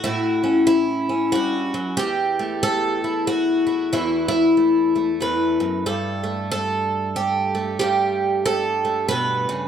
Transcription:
twelve-string acoustic guitar
Already playing: F#4
0.04 A2 E4
0.44 C#4
0.67 E4
1.09 C#4
1.32 G2 F#4
1.74 F#2
1.97 E2 G4
2.39 A3
2.63 A4
3.04 E4
3.27 F#4
3.67 E4
3.93 E2 E4
4.28 E4
4.57 A3
4.96 A3
5.21 E2 B4
5.60 F#2
5.86 G2 A4
6.24 A3
6.52 A4
7.16 G4
7.55 A3
7.79 G2 G4
8.46 A4
8.85 A3
9.09 B2 B4
9.49 C#3

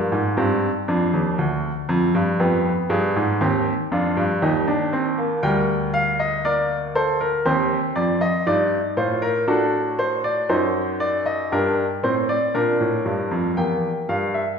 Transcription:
grand piano
Already playing: G2 A#3 F4
0.12 G#2
0.37 G2 C4
0.88 F2 D4
1.14 D#2
1.38 D2
1.89 F2
2.15 G2
2.40 F2 B3 G4
2.90 G2 G#4
3.16 G#2
3.41 D#2 C4 G4
3.92 F2 D4 F4
4.17 G2
4.42 D#2 D#4 G4
4.67 D4
4.93 C4
5.18 A#3
5.43 D2 G3 A#4 G5
5.94 F5
6.19 D#5
6.45 A#3 A#4 D5
6.95 A4 C5
7.21 A#4
7.46 D#2 C4 G4 C5
7.96 F2 D5
8.21 D#5
8.47 G2 D#4 D5
8.97 A2 F4 C5
9.22 A#4
9.48 D4 F#4 A4
9.99 C5
10.24 D5
10.49 F#2 D#4 C5
11.00 D5
11.26 D#5
11.52 G2 D4 G4 A#4
12.03 A2 C4 C5
12.29 D5
12.55 A#2 D4 A#4
12.80 A2
13.05 G2
13.31 F2
13.57 E2 A#3 G4 G5
14.09 G2 F5
14.34 E5

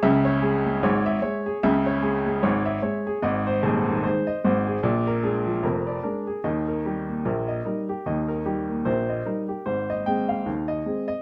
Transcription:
upright piano
0.03 C#2 C#3 E5
0.25 C#5
0.42 G#3 G#4
0.66 G#3
0.83 G#1 G#2 C#5
1.06 E5
1.22 G#3 C#5
1.46 G#4
1.63 C#2 C#3 E5
1.86 C#5
2.03 G#3 G#4
2.26 G#3
2.43 G#1 G#2 C#5
2.66 E5
2.82 G#3 C#5
3.07 G#4
3.22 G#1 G#2 D#5
3.47 C5
3.63 D#1 D#2 G#4
3.87 D#3
4.03 G#3 D#4 C5
4.27 D#5
4.44 G#1 G#2 C5
4.67 G#4
4.83 A#1 A#2 D5
5.07 A#4
5.23 G#3 D4 G#4
5.47 F3
5.63 F1 F2 A#4
5.87 D5
6.03 G#3 D4 A#4
6.27 G#4
6.44 D#2 D#3 D#5
6.68 A#4
6.85 G3 D#4 G4
7.08 A#3
7.25 A#1 A#2 A#4
7.48 D#5
7.65 G3 D#4 A#4
7.89 G4
8.06 D#2 D#3 D#5
8.28 A#4
8.46 G3 D#4 G4
8.69 A#3
8.85 A#1 A#2 A#4 C5
9.10 D#5
9.25 G3 D#4 A#4
9.48 G4
9.66 G#1 G#2 C5
9.90 D#5
10.06 G#3 C4 G#4 G5
10.29 F5
10.46 D#2 D#3
10.68 D#5
10.86 G#3 C4 G#4
11.08 D#5

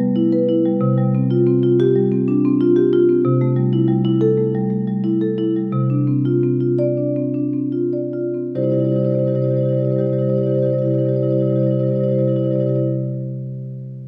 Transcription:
marimba
Already playing: C3
0.00 G3
0.16 E4
0.32 B4
0.49 E4
0.65 G3
0.81 C3
0.98 G3
1.15 C4
1.31 F4
1.47 C4
1.63 F4
1.80 G4
1.96 G3
2.12 C4
2.28 D4
2.45 C4
2.61 F4
2.76 G4
2.93 F4
3.09 C4
3.25 C3
3.41 A3
3.56 G3
3.73 E4
3.88 G3
4.05 E4
4.21 A4
4.38 A3
4.55 G3
4.70 A3
4.87 G3
5.04 E4
5.21 A4
5.38 E4
5.56 G3
5.72 C3
5.90 D4
6.07 C4
6.25 F4
6.44 C4
6.61 F4
6.79 D5
6.97 D4
7.16 C4
7.34 D4
7.53 C4
7.72 F4
7.93 D5
8.13 F4
8.34 C4
8.55 C3 G3 E4 G4 C5 D5
8.62 C3 G3 E4 G4 C5 D5
8.70 G3 E4 G4 C5 D5
8.74 C3 C5 D5
8.79 G3 E4 G4
8.85 C3 G4 C5 D5
8.89 G3 E4 C5 D5
8.95 C3 E4 G4 C5
9.00 G3 G4 D5
9.05 C3 E4 C5 D5
9.10 G3 E4 G4 C5 D5
9.15 C3 G3 G4
9.19 E4 C5 D5
9.25 C3 G3 E4 G4 C5 D5
9.34 C3 G3 E4 G4 C5 D5
9.42 C3 E4 G4 C5 D5
9.46 G3 C5 D5
9.50 C3 E4 G4
9.55 G3 G4 C5 D5
9.61 C3 G3 E4 C5 D5
9.65 E4 G4
9.70 C3 G3 C5 D5
9.75 E4 G4 C5
9.79 C3 G3 G4 D5
9.85 G3 E4 C5 D5
9.90 C3 E4 G4 C5 D5
9.96 G3 G4 C5 D5
10.01 C3 E4
10.05 G3 G4 C5 D5
10.10 C3 G3 E4 G4 C5
10.14 D5
10.19 C3 G3 E4 G4 C5 D5
10.26 C3 G3 E4 G4 C5 D5
10.34 C3 G3 E4 G4 C5 D5
10.42 E4 C5 D5
10.46 C3 G3 G4 C5
10.51 E4 G4 D5
10.55 C3 G3 E4 C5 D5
10.62 C3 G3 E4 G4 C5 D5
10.70 C3 G3 E4 G4 C5 D5
10.78 G3 E4 G4 C5 D5
10.85 C3 G4 C5 D5
10.90 G3 E4 G4 C5
10.94 C3 G3 D5
10.99 E4 G4 C5 D5
11.05 C3 G3 E4 G4 C5
11.09 D5
11.13 C3 G3 E4 G4 C5 D5
11.21 C3 G3 E4 G4 C5 D5
11.28 G3 E4 G4 C5 D5
11.33 C3 C5
11.38 G3 E4 G4 D5
11.42 C3 C5 D5
11.48 G3 E4 G4 C5
11.52 C3 E4 G4 D5
11.57 G3 C5 D5
11.62 C3 E4 G4 C5
11.67 G3 D5
11.71 C3 G3 E4 G4 C5 D5
11.79 C3 E4 G4 C5 D5
11.83 G3 E4 C5
11.88 C3 G4 D5
11.92 G3 E4 C5 D5
11.96 C3 G4
12.01 G3 E4 G4 C5 D5
12.08 C3 G3 G4 C5 D5
12.12 E4 C5
12.19 C3 G3 E4 G4 C5 D5
12.25 C3 G3 E4 G4 D5
12.30 C5 D5
12.36 C3 G3 E4 G4 C5 D5
12.43 C3 G3 E4 G4 C5 D5
12.51 G3 E4 G4 C5 D5
12.56 C3 G3 C5
12.60 E4 G4 D5
12.67 C3 G3 E4 G4 C5 D5
12.74 C3 G3 E4 C5 D5

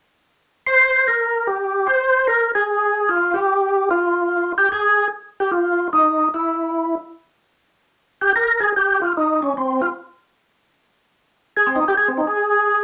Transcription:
tonewheel organ
0.67 C5
1.08 A#4
1.47 G4
1.87 C5
2.27 A#4
2.55 G#4
3.09 F4
3.34 G4
3.91 F4
4.58 G4
4.72 G#4
5.40 G4
5.51 F4
5.93 D#4
6.34 E4
8.21 G4
8.36 A#4
8.60 G#4
8.76 G4
9.02 F4
9.17 D#4
9.42 C#4
9.57 C4
9.82 F4
11.57 G#4
11.66 C4
11.76 D#4
11.88 G4
11.97 G#4
12.08 C4
12.17 D#4
12.27 G#4

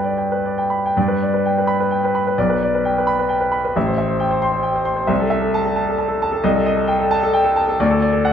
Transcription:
grand piano
Already playing: G2 B4 D5 G5 B5
0.04 D5
0.18 G5
0.32 B4
0.46 D5
0.58 G5
0.70 B5
0.86 G5
0.97 G2 D5
1.08 B4
1.22 D5
1.34 B4
1.46 G5
1.58 B4
1.67 B5
1.80 B4
1.91 G5
2.05 B4
2.15 B5
2.27 B4
2.38 B1 D5
2.50 B4
2.63 D5
2.75 B4
2.85 G5
2.98 B4
3.07 B5
3.19 B4
3.29 G5
3.41 B4
3.52 B5
3.65 B4
3.76 A1 E5
3.86 C5
3.98 E5
4.08 C5
4.20 G5
4.31 C5
4.42 C6
4.52 C5
4.63 G5
4.76 C5
4.85 C6
4.96 C5
5.07 C2 E5
5.20 A4
5.30 E5
5.42 A4
5.54 A5
5.66 A4
5.76 A5
5.88 A4
5.98 A5
6.08 A4
6.22 A5
6.32 A4
6.44 C2 D#5
6.56 A4
6.66 D#5
6.77 A4
6.88 G5
7.00 A4
7.11 A5
7.23 A4
7.33 G5
7.44 A4
7.56 A5
7.68 A4
7.80 D2 D5
7.91 A4
8.02 D5
8.13 A4
8.25 F#5

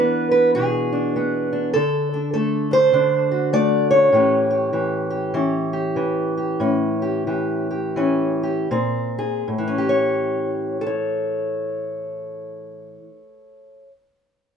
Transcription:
steel-string acoustic guitar
Already playing: E3 B3 D4 B4
0.31 B4
0.55 B2 G#4
0.92 D4
1.16 B3
1.53 D4
1.74 D3 A4
2.14 D4
2.34 A3 A4
2.71 D4 C5
2.93 D3 D4
3.32 F#4
3.53 A3 D5
3.91 C#5
4.13 A2 E3 C#4 G4
4.51 G4
4.73 E3 G4
5.11 G4
5.34 E3 C#4
5.73 G4
5.96 E3
6.38 G4
6.60 A2 C#4
7.02 G4
7.27 E3 G4
7.71 G4
7.96 E3 C#4
8.43 G4
8.71 A#2 C4
9.19 G#4
9.48 A2
9.58 E3
9.68 C#4
9.78 G4
9.89 C#5
10.81 A4
10.87 C#5

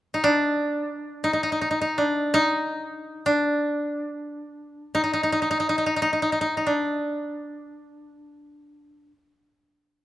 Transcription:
koto
0.14 D#4
0.24 D4
1.24 D#4
1.33 D#4
1.43 D#4
1.52 D#4
1.61 D#4
1.71 D#4
1.81 D#4
1.98 D4
2.34 D#4
3.26 D4
4.95 D#4
5.04 D#4
5.13 D#4
5.23 D#4
5.32 D#4
5.42 D#4
5.51 D#4
5.60 D#4
5.69 D#4
5.78 D#4
5.86 D#4
5.96 D#4
6.02 D#4
6.13 D#4
6.22 D#4
6.32 D#4
6.41 D#4
6.57 D#4
6.66 D4

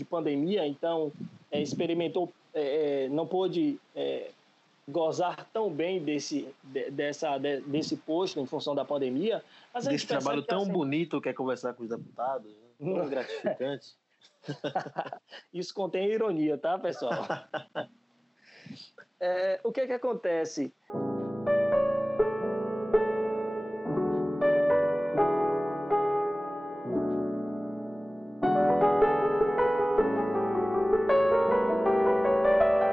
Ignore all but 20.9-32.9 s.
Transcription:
grand piano
20.93 A2 C#3 G3 B3
21.47 D5
21.72 C#5
22.19 A4
22.40 G3 A3 B3
22.94 A4
23.85 E2 D3
23.93 G#3
23.97 F#4
24.41 D5
24.70 B4
25.14 D3 F#3 E4 G#4
25.90 G#4
26.85 B2 F#3
26.92 A3 D4
28.42 E2 D3 G#3 F#4 F#5
28.55 D5
28.69 B4
28.81 G#4
29.02 A4
29.22 G#4
29.41 A4
29.58 B4
29.79 G#4
29.98 A2 G3 B3 C#4 A4
30.16 G#4
30.35 G4
30.55 F#4
30.74 G4
30.93 A4
31.09 C#5
31.31 A#4
31.46 G3 A3 B3
31.51 B4
31.69 E4
31.86 G4
32.06 B4
32.25 C#5
32.44 D5
32.60 E5
32.81 G5

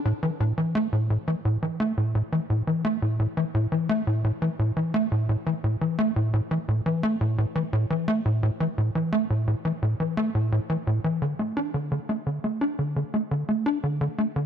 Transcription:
analog synth bass
0.05 A2
0.23 E3
0.40 A2
0.58 E3
0.75 A3
0.93 A2
1.10 A2
1.28 E3
1.45 A2
1.63 E3
1.80 A3
1.97 A2
2.15 A2
2.32 E3
2.50 A2
2.67 E3
2.85 A3
3.02 A2
3.19 A2
3.37 E3
3.55 A2
3.72 E3
3.89 A3
4.07 A2
4.24 A2
4.42 E3
4.59 A2
4.77 E3
4.94 A3
5.12 A2
5.29 A2
5.46 E3
5.64 A2
5.81 E3
5.99 A3
6.16 A2
6.33 A2
6.51 E3
6.68 A2
6.86 E3
7.03 A3
7.21 A2
7.38 A2
7.55 E3
7.73 A2
7.90 E3
8.08 A3
8.25 A2
8.43 A2
8.60 E3
8.78 A2
8.95 E3
9.12 A3
9.30 A2
9.47 A2
9.65 E3
9.82 A2
10.00 E3
10.17 A3
10.35 A2
10.52 A2
10.69 E3
10.87 A2
11.04 E3
11.22 D3
11.39 A3
11.57 D4
11.74 D3
11.91 D3
12.09 A3
12.26 D3
12.44 A3
12.61 D4
12.79 D3
12.96 D3
13.14 A3
13.31 D3
13.49 A3
13.66 D4
13.83 D3
14.01 D3
14.18 A3
14.36 D3

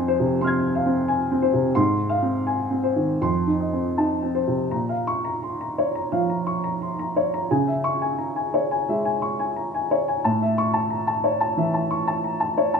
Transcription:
upright piano
Already playing: F2 F5 G#5 C6
0.00 C4
0.08 C5
0.20 C3
0.41 C4 C6 F6
0.47 G#6
0.75 F5
0.86 C4
1.08 G#5
1.31 C4
1.42 C5
1.53 C3
1.75 G#2 C6
2.09 F5
2.22 C4
2.47 G#5
2.71 C4
2.83 C5
2.96 D#3
3.22 F2 C6
3.47 D#4
3.60 D#5
3.73 C4
3.98 D#4 A5
4.23 C4
4.35 C5
4.47 C3
4.71 A#2 A#5
4.89 F5
5.07 C#6
5.25 A#5
5.43 C6
5.61 A#5
5.78 C#5
5.95 A#5
6.12 F3 F5
6.30 A#5
6.47 C#6
6.64 A#5
6.82 C6
6.99 A#5
7.16 C#5
7.34 A#5
7.51 C#3 G#5
7.68 E5
7.84 C#6
8.02 G#5
8.18 A#5
8.36 G#5
8.54 C#5
8.71 G#5
8.89 G#3 E5
9.05 G#5
9.22 C#6
9.40 G#5
9.56 A#5
9.74 G#5
9.91 C#5
10.08 G#5
10.25 A2 A5
10.42 E5
10.58 C#6
10.74 A5
10.90 A#5
11.07 A5
11.24 C#5
11.41 A5
11.57 E3 E5
11.74 A5
11.91 C#6
12.08 A5
12.24 A#5
12.40 A5
12.58 C#5
12.74 A5

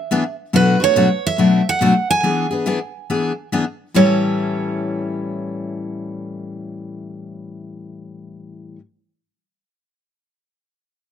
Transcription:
steel-string acoustic guitar
Already playing: E5
0.11 E3 B3 D4 G#4
0.53 B2 F#3 A3 D4 F#4 B4
0.80 A3 D4 F#4 C#5
0.96 B2 F#3 A3 D4 F#4
1.27 E5
1.38 B2 F#3 A3 D4 F#4
1.69 F#5
1.81 B2 F#3 A3 D4 F#4
2.11 G#5
2.23 E3 B3 D4 G#4
2.51 B3 D4 G#4
2.66 E3 B3 D4 G#4
3.10 E3 B3 D4 G#4
3.52 E3 B3 D4 G#4
3.94 A2 E3 G3 C#4 E4 A4 C#5

